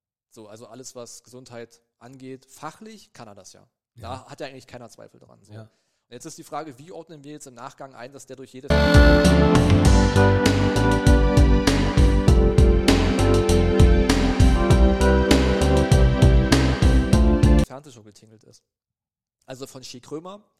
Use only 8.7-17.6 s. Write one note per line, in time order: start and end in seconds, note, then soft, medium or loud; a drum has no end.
8.70 8.86 D2 loud
8.70 9.24 D3 medium
8.70 8.95 F3 medium
8.70 8.95 A3 medium
8.70 9.25 A3 medium
8.70 8.95 C4 medium
8.70 8.96 D4 medium
8.70 9.27 D4 medium
8.70 9.55 D4 loud
8.70 8.96 A4 medium
8.70 9.83 A4 medium
8.70 9.83 D5 medium
8.70 9.83 A5 medium
8.70 9.81 C6 medium
8.94 9.17 D2 loud
8.94 9.25 F3 medium
8.94 9.25 A3 medium
8.94 9.25 C4 medium
8.94 9.25 D4 medium
8.94 9.25 A4 medium
8.94 kick loud
8.94 closed hi-hat medium
9.24 9.47 D2 loud
9.24 10.37 D3 medium
9.24 9.86 A3 medium
9.24 10.37 D4 medium
9.24 closed hi-hat loud
9.24 high tom medium
9.40 9.70 F3 medium
9.40 9.71 A3 medium
9.40 9.71 C4 medium
9.40 9.71 D4 medium
9.40 9.71 A4 loud
9.55 9.77 F1 medium
9.55 mid tom medium
9.55 open hi-hat medium
9.70 floor tom loud
9.85 10.07 G1 loud
9.85 10.06 G3 medium
9.85 10.06 B3 medium
9.85 10.06 D4 medium
9.85 12.25 G4 medium
9.85 12.25 B4 medium
9.85 10.06 B4 loud
9.85 12.25 D5 medium
9.85 12.25 B5 medium
9.85 kick loud
9.85 closed hi-hat medium
9.85 crash medium
10.16 10.37 G1 loud
10.16 10.56 G3 medium
10.16 10.56 B3 medium
10.16 10.56 D4 medium
10.16 10.56 B4 loud
10.16 closed hi-hat medium
10.46 10.68 G1 loud
10.46 snare loud
10.46 closed hi-hat medium
10.46 tambourine medium
10.75 10.98 A1 medium
10.75 11.56 G3 medium
10.75 11.57 B3 medium
10.75 11.57 D4 medium
10.75 11.57 B4 medium
10.75 closed hi-hat medium
10.92 closed hi-hat soft
11.07 11.29 G1 loud
11.07 kick medium
11.07 closed hi-hat loud
11.37 11.59 G1 loud
11.37 kick medium
11.37 closed hi-hat medium
11.67 11.89 G1 loud
11.67 snare loud
11.67 closed hi-hat medium
11.67 tambourine medium
11.97 12.19 G1 medium
11.97 kick medium
11.97 open hi-hat medium
12.27 12.50 F1 loud
12.27 12.88 G3 medium
12.27 12.88 C4 medium
12.27 17.09 C4 medium
12.27 14.68 F4 medium
12.27 12.88 F4 medium
12.27 14.68 A4 medium
12.27 12.89 A4 loud
12.27 17.09 G5 medium
12.27 kick loud
12.27 closed hi-hat medium
12.58 12.80 F1 loud
12.58 kick loud
12.58 closed hi-hat medium
12.88 13.10 F1 loud
12.88 snare loud
12.88 closed hi-hat medium
12.88 tambourine medium
13.18 13.41 G1 loud
13.18 13.99 G3 medium
13.18 13.99 C4 medium
13.18 13.99 F4 medium
13.18 14.00 A4 loud
13.18 closed hi-hat medium
13.34 closed hi-hat soft
13.49 13.71 F1 loud
13.49 closed hi-hat loud
13.79 14.01 F1 loud
13.79 kick medium
13.79 closed hi-hat medium
14.09 14.31 F1 loud
14.09 snare loud
14.09 closed hi-hat medium
14.09 tambourine medium
14.40 14.62 F1 loud
14.40 kick medium
14.40 open hi-hat medium
14.55 14.65 G3 medium
14.55 14.65 C4 medium
14.55 14.66 F4 medium
14.55 14.66 G4 loud
14.70 14.92 C2 loud
14.70 14.90 G3 medium
14.70 14.90 C4 medium
14.70 17.10 E4 medium
14.70 14.91 E4 medium
14.70 17.10 G4 medium
14.70 14.91 C5 loud
14.70 kick loud
14.70 closed hi-hat medium
14.99 15.22 C2 loud
14.99 15.40 G3 medium
14.99 15.41 C4 medium
14.99 15.41 E4 medium
14.99 15.41 B4 loud
14.99 closed hi-hat medium
15.31 15.53 C2 loud
15.31 snare loud
15.31 closed hi-hat medium
15.31 tambourine medium
15.61 15.83 D2 medium
15.61 16.41 G3 medium
15.61 16.42 C4 medium
15.61 16.42 E4 medium
15.61 16.42 C5 loud
15.61 closed hi-hat medium
15.77 closed hi-hat soft
15.91 16.13 C2 loud
15.91 kick medium
15.91 closed hi-hat loud
16.22 16.44 C2 loud
16.22 kick medium
16.22 closed hi-hat medium
16.51 16.73 C2 loud
16.51 snare loud
16.51 closed hi-hat medium
16.51 tambourine medium
16.82 17.04 C2 loud
16.82 kick medium
16.82 open hi-hat medium
17.12 17.35 D2 loud
17.12 17.64 A3 medium
17.12 17.64 D4 medium
17.12 17.64 F4 medium
17.12 17.64 C5 medium
17.12 17.64 C5 loud
17.12 17.64 D5 medium
17.12 17.64 A5 medium
17.12 kick loud
17.12 closed hi-hat medium
17.43 17.64 D2 loud
17.43 kick loud
17.43 closed hi-hat medium
17.59 closed hi-hat medium